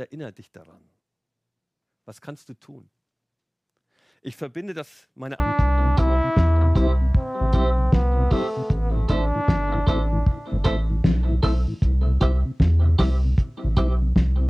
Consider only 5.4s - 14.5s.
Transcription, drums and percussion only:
5.59 kick medium
5.59 hi-hat pedal medium
5.97 kick medium
5.97 closed hi-hat medium
6.37 kick loud
6.37 snare loud
6.76 kick medium
6.76 closed hi-hat medium
7.15 kick loud
7.53 kick medium
7.53 closed hi-hat medium
7.93 kick loud
7.93 snare loud
8.31 kick medium
8.31 open hi-hat medium
8.70 kick loud
8.70 hi-hat pedal medium
9.09 kick medium
9.09 closed hi-hat medium
9.48 kick loud
9.48 snare loud
9.87 kick medium
9.87 closed hi-hat medium
10.26 kick loud
10.64 kick medium
10.64 closed hi-hat medium
11.04 kick loud
11.04 snare loud
11.43 kick medium
11.43 open hi-hat medium
11.82 kick loud
11.82 hi-hat pedal medium
12.21 kick medium
12.21 closed hi-hat medium
12.60 kick loud
12.60 snare medium
12.99 kick medium
12.99 snare medium
12.99 open hi-hat medium
13.38 kick loud
13.38 hi-hat pedal medium
13.77 kick medium
13.77 closed hi-hat medium
14.16 kick loud
14.16 snare loud

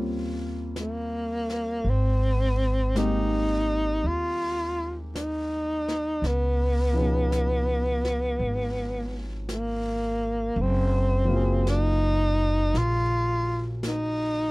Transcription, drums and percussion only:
0.76 brush sweep soft
0.76 snare soft
0.76 hi-hat pedal soft
1.50 snare soft
1.86 brush sweep soft
2.96 brush sweep soft
2.96 snare soft
2.96 hi-hat pedal soft
4.05 brush sweep soft
5.16 brush sweep soft
5.16 snare soft
5.16 hi-hat pedal medium
5.88 snare soft
6.24 brush sweep soft
6.24 snare soft
7.32 brush sweep soft
7.32 snare soft
7.32 hi-hat pedal soft
8.05 snare soft
8.41 brush sweep soft
9.49 brush sweep soft
9.49 snare soft
9.49 hi-hat pedal soft
10.58 brush sweep soft
11.67 brush sweep soft
11.67 snare soft
11.67 hi-hat pedal soft
12.75 brush sweep soft
12.75 snare soft
13.83 brush sweep soft
13.83 snare soft
13.83 hi-hat pedal medium

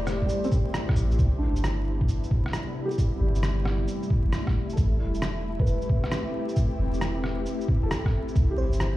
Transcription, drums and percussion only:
0.07 cross-stick medium
0.07 cabasa medium
0.22 kick medium
0.29 shaker medium
0.44 shaker soft
0.52 kick loud
0.52 cabasa medium
0.74 cross-stick loud
0.74 shaker medium
0.89 kick loud
0.89 cross-stick medium
0.96 cabasa medium
1.11 shaker soft
1.19 kick loud
1.19 shaker medium
1.56 shaker medium
1.64 cross-stick loud
1.64 shaker medium
2.01 kick loud
2.08 shaker medium
2.24 shaker soft
2.31 kick loud
2.46 cross-stick medium
2.53 cross-stick medium
2.53 shaker medium
2.91 shaker soft
2.98 kick loud
2.98 shaker medium
3.35 shaker medium
3.43 cross-stick loud
3.43 shaker medium
3.65 cross-stick medium
3.88 shaker medium
4.03 shaker soft
4.10 kick loud
4.33 cross-stick loud
4.33 shaker medium
4.47 kick loud
4.47 cross-stick soft
4.69 shaker soft
4.77 kick loud
4.77 shaker medium
5.14 shaker medium
5.22 cross-stick loud
5.22 shaker medium
5.59 kick loud
5.67 shaker medium
5.82 shaker soft
5.89 kick loud
6.04 cross-stick medium
6.12 cross-stick loud
6.12 shaker medium
6.49 shaker soft
6.56 kick loud
6.56 shaker medium
6.94 shaker medium
7.01 cross-stick loud
7.01 shaker medium
7.24 cross-stick medium
7.46 shaker medium
7.61 shaker soft
7.68 kick loud
7.91 cross-stick loud
7.91 shaker medium
8.06 kick loud
8.06 cross-stick soft
8.28 shaker soft
8.36 kick loud
8.36 shaker soft
8.73 shaker medium
8.80 cross-stick loud
8.80 shaker medium

